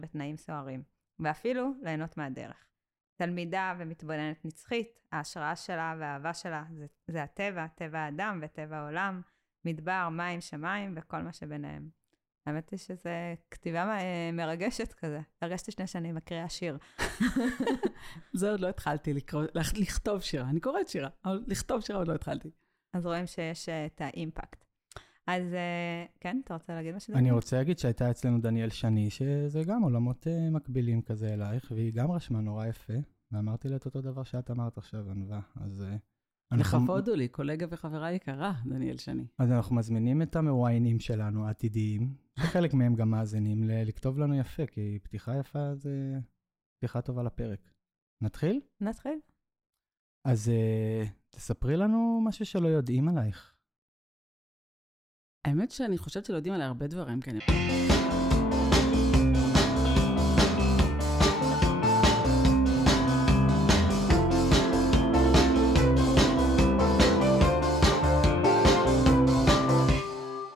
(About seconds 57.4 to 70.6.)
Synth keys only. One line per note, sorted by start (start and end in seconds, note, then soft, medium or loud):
64.09 64.27 E4 loud
64.09 64.27 F4 medium
64.09 64.27 A4 loud
64.30 64.47 E4 medium
64.30 64.48 F4 medium
64.30 64.48 A4 medium
64.51 64.68 E4 medium
64.51 64.69 F4 medium
64.51 64.69 A4 medium
64.71 64.89 E4 medium
64.71 64.89 F4 medium
64.71 64.90 A4 medium
64.92 65.10 E4 medium
64.92 65.10 F4 medium
64.92 65.10 A4 medium
65.12 65.30 E4 medium
65.12 65.30 F4 medium
65.12 65.31 A4 loud
65.34 65.51 E4 loud
65.34 65.51 F4 loud
65.34 65.52 A4 loud
65.55 65.72 E4 medium
65.55 65.72 F4 medium
65.55 65.73 A4 medium
65.75 65.92 C4 loud
65.75 65.93 E4 medium
65.75 65.93 B4 loud
65.96 66.13 C4 medium
65.96 66.14 E4 medium
65.96 66.14 C5 medium
66.16 66.33 C4 medium
66.16 66.34 E4 medium
66.16 66.34 B4 medium
66.37 66.54 C4 medium
66.37 66.54 E4 medium
66.37 66.55 B4 medium
66.58 66.75 C4 medium
66.58 66.75 E4 medium
66.58 66.76 B4 medium
66.78 66.96 C4 loud
66.78 66.96 E4 medium
66.78 66.97 A4 loud
66.99 67.16 C4 loud
66.99 67.17 E4 loud
66.99 67.17 B4 loud
67.19 67.37 C4 medium
67.19 67.37 E4 medium
67.19 67.38 D5 loud
67.40 67.57 D4 loud
67.40 67.58 F4 medium
67.40 67.58 C5 loud
67.60 67.78 D4 medium
67.60 67.78 F4 medium
67.60 67.79 C5 medium
67.81 67.99 D4 medium
67.81 67.99 F4 medium
67.81 68.00 C5 medium
68.02 68.20 D4 medium
68.02 68.20 F4 medium
68.02 68.20 C5 medium
68.23 68.40 D4 medium
68.23 68.41 F4 medium
68.23 68.41 C5 medium
68.43 68.61 D4 loud
68.43 68.61 F4 loud
68.43 68.62 G4 loud
68.65 68.82 D4 loud
68.65 68.82 F4 loud
68.65 68.83 C5 loud
68.86 69.03 D4 medium
68.86 69.03 F4 medium
68.86 69.03 C5 medium
69.06 69.23 C4 loud
69.06 69.24 E4 medium
69.06 69.24 B4 loud
69.26 69.44 C4 medium
69.26 69.44 E4 medium
69.26 69.45 B4 medium
69.47 69.64 C4 medium
69.47 69.65 E4 medium
69.47 69.65 D5 medium
69.68 69.85 C4 medium
69.68 69.85 E4 medium
69.68 69.86 B4 medium